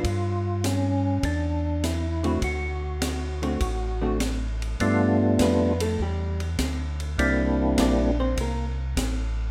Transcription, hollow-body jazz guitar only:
X:1
M:4/4
L:1/8
Q:"Swing" 1/4=101
K:Ddor
V:1 name="Hollow-body jazz guitar"
z6 z [D,A,C^F] | z3 [D,A,C^F] z [D,A,CF] z2 | z2 [B,B] [A,A] [G,G] z3 | z2 [Dd] [Cc] [_B,_B] z3 |]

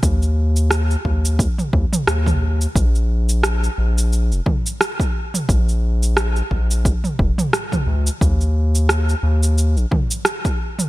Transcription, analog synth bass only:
X:1
M:4/4
L:1/16
Q:"Swing 16ths" 1/4=88
K:Eblyd
V:1 name="Analog synth bass" clef=bass
E,,4- E,, z E,,2 z2 E,, z E,,3 z | B,,,4- B,,, z B,,,3 F,,, z6 | B,,,4- B,,, z B,,,2 z2 F,,, z3 D,, z | E,,4- E,, z E,,3 B,,, z6 |]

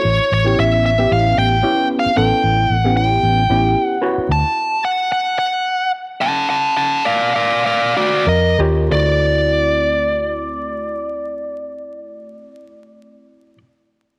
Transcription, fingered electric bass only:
X:1
M:4/4
L:1/16
Q:"Swing 16ths" 1/4=106
K:Dmix
V:1 name="Fingered electric bass" clef=bass
A,,, z A,,,2 A,,,4 A,,,2 A,,,2 z4 | A,,, z A,,,2 A,,,4 A,,,2 A,,,2 z4 | D,, z12 z3 | z12 =F,,2 _E,,2 |
D,,16- | D,,16 |]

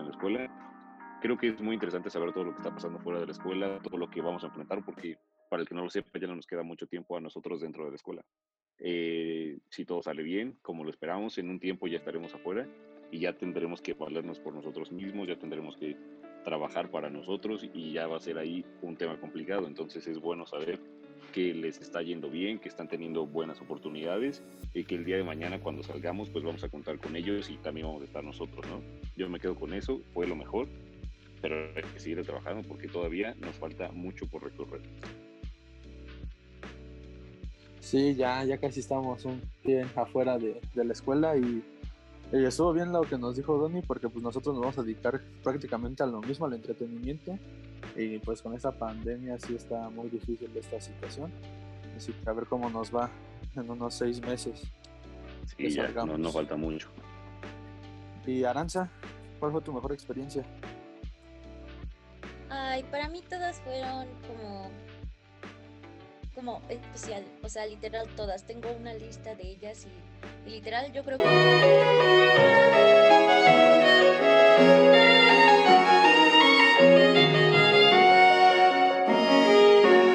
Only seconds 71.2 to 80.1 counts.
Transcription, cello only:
X:1
M:3/4
L:1/8
Q:1/4=162
K:C#dor
V:1 name="Cello"
F2 G2 F2 | A2 G4 | E2 F2 G2- | [K:F#] G2 A2 G2 |
F2 D2 C2 | E2 G4 | F4- F z | A, C G2 F2 |]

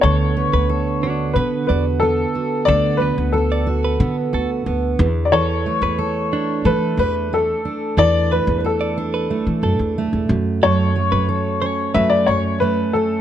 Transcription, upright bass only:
X:1
M:4/4
L:1/16
Q:1/4=91
K:D
V:1 name="Upright bass" clef=bass
D,,3 D,,4- D,, D,2 E,,4 z2 | D,,3 D,,4- D,, D,2 D,,2 D,,2 E,,2- | E,,3 E,,4- E,, E,2 E,,4 z2 | E,,3 E,,4- E,, z E, F,, E,,2 E,, F,,2- |
F,,3 F,,4- F,, F,2 F,,4 z2 |]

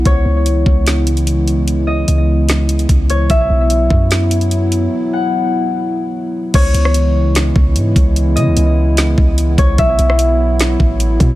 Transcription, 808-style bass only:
X:1
M:4/4
L:1/16
Q:1/4=148
K:C#m
V:1 name="808-style bass" clef=bass
C,,2 C,,4 C,,8- C,,2- | C,,4 C,,8 C,,4 | B,,,2 B,,,4 F,,8- F,,2 | z16 |
C,,2 C,,8 C,,2 G,,2 C,,2- | C,,2 C, C,, C,,6 C,,4 C,,2 | B,,,2 B,,,8 A,,,4 B,,2 |]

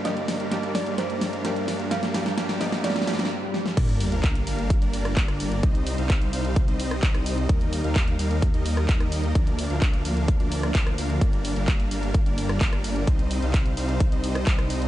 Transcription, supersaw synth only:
X:1
M:4/4
L:1/16
Q:1/4=129
K:Cm
V:1 name="Supersaw synth"
[G,B,DBd]3 [G,B,DBf] [G,B,DBd]3 [G,B,DBf] [G,B,DBd]3 [G,B,DBf] [G,B,DBd]3 [G,B,DBf] | [G,B,DBd]2 [G,B,DBd]2 [G,B,DBd]2 [G,B,DBd]2 [G,B,DBd]2 [G,B,DBd]2 z4 | [G,B,DBd]3 [G,B,DBf]3 [G,B,DBf]2 z [G,B,DBd]3 [G,B,DBd]4 | [G,CEce]3 [G,CEcf]3 [G,CEcf]2 z [G,CEce]3 [G,CEce]4 |
[G,B,EBe]3 [G,B,EBf]3 [G,B,EBf]2 z [G,B,EBe]3 [G,B,EBe]4 | [F,B,DBd]3 [F,B,DBf]3 [F,B,DBf]2 z [F,B,DBd]3 [F,B,DBc]2 [F,B,DBf]2 | [G,B,DBd]3 [G,B,DBf]3 [G,B,DBf]2 z [G,B,DBd]3 [G,B,DBd]4 | [G,CEce]3 [G,CEcf]3 [G,CEcf]2 z [G,CEce]3 [G,CEce]4 |]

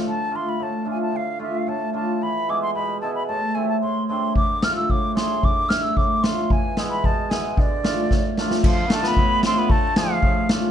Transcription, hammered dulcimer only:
X:1
M:2/4
L:1/16
Q:1/4=112
K:none
V:1 name="Hammered dulcimer"
z2 [A,DF] z3 [A,DF] z | z2 [A,DF] z3 [A,DF] z | z2 [^G,B,E] z3 [G,B,E] z | z2 [A,CE] z3 [A,CD] z |
z2 [A,DF] z3 [A,D^G] z | z2 [A,DE] z3 [A,DF] z | z2 [^G,B,E] z3 [G,B,E] z | z2 [A,DF] z3 [A,DF] z |
z2 [A,DF] z3 [A,DF] z | z2 [A,D^G] z3 [A,DF] z |]
V:2 name="Hammered dulcimer" clef=bass
D,4 A,,4 | D,4 A,,4 | E,4 B,,4 | A,,4 A,,4 |
D,4 A,,4 | D,4 A,,4 | E,4 B,,4 | D,4 A,,4 |
D,4 A,,4 | D,4 A,,4 |]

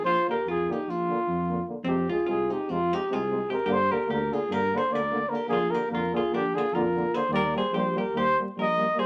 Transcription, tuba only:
X:1
M:9/8
L:1/8
Q:3/8=99
K:Bbmix
V:1 name="Tuba" clef=bass
B,,, z F,,2 B,,,2 F,,3 | F,,2 C,,2 F,,2 C,,3 | G,,2 D,,2 G,,2 D,,3 | B,,,2 F,,2 B,,,2 F,,3 |
E,,2 B,,,2 E,,2 B,,,3 |]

